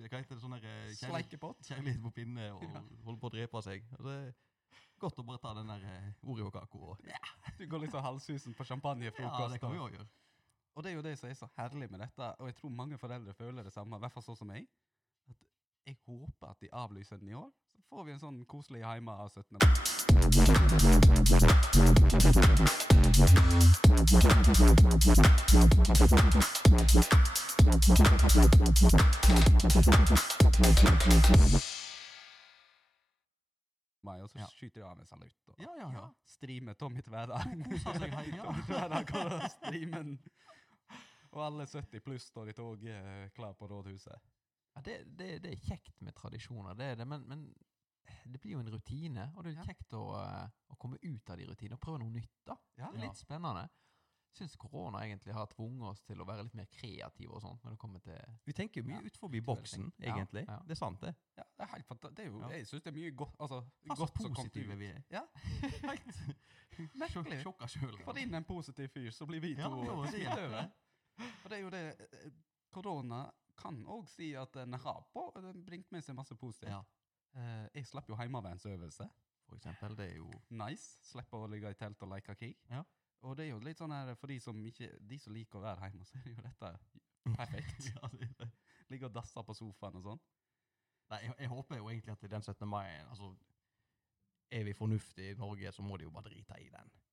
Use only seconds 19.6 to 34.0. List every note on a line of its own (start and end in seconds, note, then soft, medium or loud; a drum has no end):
19.60 kick loud
19.60 clap loud
19.60 closed hi-hat medium
19.60 downlifter medium
19.60 cabasa soft
19.75 closed hi-hat medium
19.85 open hi-hat medium
19.85 tambourine medium
19.85 cabasa medium
19.99 closed hi-hat soft
19.99 cabasa soft
20.09 20.43 F1 medium
20.09 kick loud
20.09 closed hi-hat medium
20.09 tambourine medium
20.09 cabasa soft
20.22 closed hi-hat soft
20.32 open hi-hat loud
20.32 tambourine medium
20.32 cabasa medium
20.45 20.77 G#1 medium
20.45 closed hi-hat soft
20.45 cabasa soft
20.55 kick loud
20.55 snare loud
20.55 clap loud
20.55 closed hi-hat medium
20.55 tambourine medium
20.55 cabasa soft
20.69 snare soft
20.69 closed hi-hat medium
20.79 21.01 F1 loud
20.79 open hi-hat medium
20.79 tambourine medium
20.79 cabasa medium
20.92 closed hi-hat soft
20.92 cabasa soft
21.03 21.37 F1 loud
21.03 kick loud
21.03 closed hi-hat medium
21.03 tambourine medium
21.03 cabasa soft
21.16 closed hi-hat soft
21.26 open hi-hat loud
21.26 tambourine medium
21.26 cabasa medium
21.39 21.48 D#1 loud
21.39 closed hi-hat soft
21.39 cabasa soft
21.49 kick loud
21.49 snare loud
21.49 clap loud
21.49 closed hi-hat medium
21.49 tambourine medium
21.49 cabasa soft
21.63 closed hi-hat soft
21.63 closed hi-hat medium
21.73 22.07 F1 medium
21.73 open hi-hat medium
21.73 tambourine medium
21.73 cabasa medium
21.86 closed hi-hat soft
21.86 cabasa soft
21.96 kick loud
21.96 closed hi-hat medium
21.96 tambourine medium
21.96 cabasa soft
22.10 22.31 F1 loud
22.10 closed hi-hat soft
22.20 snare soft
22.20 open hi-hat loud
22.20 tambourine medium
22.20 cabasa medium
22.33 22.65 G#1 medium
22.33 closed hi-hat soft
22.33 cabasa soft
22.43 kick loud
22.43 snare loud
22.43 clap loud
22.43 closed hi-hat medium
22.43 tambourine medium
22.43 cabasa soft
22.57 closed hi-hat soft
22.67 snare loud
22.67 clap soft
22.67 open hi-hat medium
22.67 tambourine medium
22.67 cabasa medium
22.80 closed hi-hat soft
22.80 cabasa soft
22.90 23.25 F1 loud
22.90 kick loud
22.90 snare loud
22.90 closed hi-hat medium
22.90 tambourine medium
22.90 cabasa soft
23.04 snare soft
23.04 closed hi-hat soft
23.14 open hi-hat loud
23.14 tambourine medium
23.14 cabasa medium
23.27 23.72 F2 loud
23.27 snare medium
23.27 closed hi-hat soft
23.27 cabasa soft
23.37 kick loud
23.37 snare loud
23.37 clap loud
23.37 closed hi-hat medium
23.37 open hi-hat medium
23.37 cabasa soft
23.51 closed hi-hat medium
23.61 open hi-hat medium
23.61 tambourine medium
23.61 cabasa medium
23.74 closed hi-hat soft
23.74 cabasa soft
23.84 24.19 A#1 medium
23.84 kick loud
23.84 closed hi-hat medium
23.84 tambourine medium
23.84 cabasa soft
23.97 closed hi-hat soft
24.07 open hi-hat loud
24.07 tambourine medium
24.07 cabasa medium
24.21 24.53 C#2 loud
24.21 closed hi-hat soft
24.21 cabasa soft
24.31 kick loud
24.31 snare loud
24.31 clap loud
24.31 closed hi-hat medium
24.31 tambourine medium
24.31 cabasa soft
24.44 snare soft
24.44 closed hi-hat soft
24.54 24.76 A#1 loud
24.54 open hi-hat medium
24.54 tambourine medium
24.54 cabasa medium
24.68 closed hi-hat soft
24.68 cabasa soft
24.78 25.12 A#1 loud
24.78 kick loud
24.78 closed hi-hat medium
24.78 tambourine medium
24.78 cabasa soft
24.91 closed hi-hat soft
25.01 open hi-hat loud
25.01 tambourine medium
25.01 cabasa medium
25.14 25.23 G#1 medium
25.14 closed hi-hat soft
25.14 cabasa soft
25.24 kick loud
25.24 snare loud
25.24 clap loud
25.24 closed hi-hat medium
25.24 tambourine medium
25.24 cabasa soft
25.38 closed hi-hat soft
25.38 closed hi-hat medium
25.48 25.82 A#1 medium
25.48 open hi-hat medium
25.48 tambourine medium
25.48 cabasa medium
25.61 closed hi-hat soft
25.61 cabasa soft
25.71 kick loud
25.71 closed hi-hat medium
25.71 tambourine medium
25.71 cabasa soft
25.85 26.06 A#1 loud
25.85 closed hi-hat medium
25.85 closed hi-hat soft
25.95 snare soft
25.95 open hi-hat loud
25.95 tambourine medium
25.95 cabasa medium
26.08 26.40 C#2 loud
26.08 cabasa soft
26.18 kick loud
26.18 snare loud
26.18 clap loud
26.18 closed hi-hat medium
26.18 tambourine medium
26.18 cabasa soft
26.32 closed hi-hat medium
26.32 closed hi-hat soft
26.41 clap soft
26.41 open hi-hat medium
26.41 tambourine medium
26.41 cabasa medium
26.55 closed hi-hat soft
26.55 cabasa soft
26.65 27.00 A#1 loud
26.65 kick loud
26.65 closed hi-hat medium
26.65 tambourine medium
26.65 cabasa soft
26.78 snare soft
26.78 closed hi-hat soft
26.89 open hi-hat loud
26.89 tambourine medium
26.89 cabasa medium
27.02 snare medium
27.02 closed hi-hat soft
27.02 cabasa soft
27.12 kick loud
27.12 clap loud
27.12 closed hi-hat medium
27.12 cabasa soft
27.25 closed hi-hat medium
27.36 open hi-hat medium
27.36 tambourine medium
27.36 cabasa medium
27.49 closed hi-hat soft
27.49 cabasa soft
27.59 27.93 A#1 loud
27.59 kick loud
27.59 closed hi-hat medium
27.59 tambourine medium
27.59 cabasa soft
27.72 closed hi-hat medium
27.82 open hi-hat loud
27.82 tambourine medium
27.82 cabasa medium
27.96 28.28 C#2 loud
27.96 closed hi-hat soft
27.96 cabasa soft
28.06 kick loud
28.06 snare loud
28.06 clap loud
28.06 closed hi-hat medium
28.06 tambourine medium
28.06 cabasa soft
28.19 snare soft
28.19 closed hi-hat medium
28.29 28.51 A#1 loud
28.29 open hi-hat medium
28.29 tambourine medium
28.29 cabasa medium
28.43 closed hi-hat soft
28.43 cabasa soft
28.53 28.87 A#1 loud
28.53 kick loud
28.53 closed hi-hat medium
28.53 tambourine medium
28.53 cabasa soft
28.66 closed hi-hat medium
28.76 open hi-hat loud
28.76 tambourine medium
28.76 cabasa medium
28.89 28.98 G#1 loud
28.89 closed hi-hat soft
28.89 cabasa soft
28.99 kick loud
28.99 snare loud
28.99 clap loud
28.99 closed hi-hat medium
28.99 tambourine medium
28.99 cabasa soft
29.13 closed hi-hat medium
29.13 closed hi-hat soft
29.23 29.58 A#1 medium
29.23 snare medium
29.23 open hi-hat medium
29.23 tambourine medium
29.23 cabasa medium
29.30 snare medium
29.30 tambourine medium
29.36 snare medium
29.36 closed hi-hat soft
29.36 tambourine medium
29.36 cabasa soft
29.41 snare medium
29.41 tambourine medium
29.46 kick loud
29.46 closed hi-hat medium
29.46 cabasa soft
29.60 29.81 A#1 loud
29.60 closed hi-hat medium
29.60 closed hi-hat soft
29.70 snare soft
29.70 open hi-hat loud
29.70 tambourine medium
29.70 cabasa medium
29.83 30.15 C#2 loud
29.83 closed hi-hat soft
29.83 cabasa soft
29.93 kick loud
29.93 snare loud
29.93 clap loud
29.93 closed hi-hat medium
29.93 tambourine medium
29.93 cabasa soft
30.07 closed hi-hat medium
30.07 closed hi-hat soft
30.16 clap soft
30.16 open hi-hat medium
30.16 tambourine medium
30.16 cabasa medium
30.30 closed hi-hat soft
30.30 cabasa soft
30.40 30.51 C#2 loud
30.40 kick loud
30.40 closed hi-hat medium
30.40 tambourine medium
30.40 cabasa soft
30.53 30.75 A#1 loud
30.53 snare soft
30.53 closed hi-hat medium
30.64 snare loud
30.64 open hi-hat loud
30.64 tambourine medium
30.64 cabasa medium
30.77 30.98 A#1 loud
30.77 snare loud
30.77 closed hi-hat soft
30.77 tambourine medium
30.77 cabasa soft
30.87 kick loud
30.87 snare loud
30.87 clap loud
30.87 closed hi-hat medium
30.87 tambourine medium
30.87 cabasa soft
31.00 31.32 A#1 loud
31.00 snare loud
31.00 closed hi-hat medium
31.00 tambourine medium
31.11 snare loud
31.11 open hi-hat medium
31.11 tambourine medium
31.11 cabasa medium
31.24 snare loud
31.24 closed hi-hat soft
31.24 tambourine medium
31.24 cabasa soft
31.34 31.56 F1 medium
31.34 kick loud
31.34 crash medium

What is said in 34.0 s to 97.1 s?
mai, og så Ja. skyter de av en salutt. Og Ja, ja, ja. streamer Tommy Tverra. Tommy Tverra går og streamer. Og alle 70 pluss står i tog eh, klar på rådhuset. Ja, det, det, det er kjekt med tradisjoner, det er det, men, men det blir jo en rutine, og det er kjekt å, eh, å komme ut av de rutinene og prøve noe nytt. da. Ja. Det er litt spennende. Syns korona egentlig har tvunget oss til å være litt mer kreative og sånt når det kommer til Vi tenker jo mye Ja. ut forbi boksen, Ja, egentlig. ja. Det er sant, det. Ja, det er helt fantastisk. det er jo, Ja. Jeg syns det er mye godt altså, altså så godt som kom ut. vi er. Ja, Helt Merkelig. sjokka sjøl. Få inn en positiv fyr, så blir vi to jo, det Og det er jo det eh, Korona kan òg si at den har på Den bringt med seg masse positivt. Ja, Eh, jeg slapp jo heimevernsøvelse. for eksempel. Det er jo Nice. Slipper å ligge i telt og leke krig. Ja. Og det er jo litt sånn her for de som, ikke, de som liker å være hjemme, så er det jo dette perfekt. ja, det, er det. Ligge og dasse på sofaen og sånn. Nei, jeg, jeg håper jo egentlig at den 17. mai altså, Er vi fornuftige i Norge, så må de jo bare drite i den.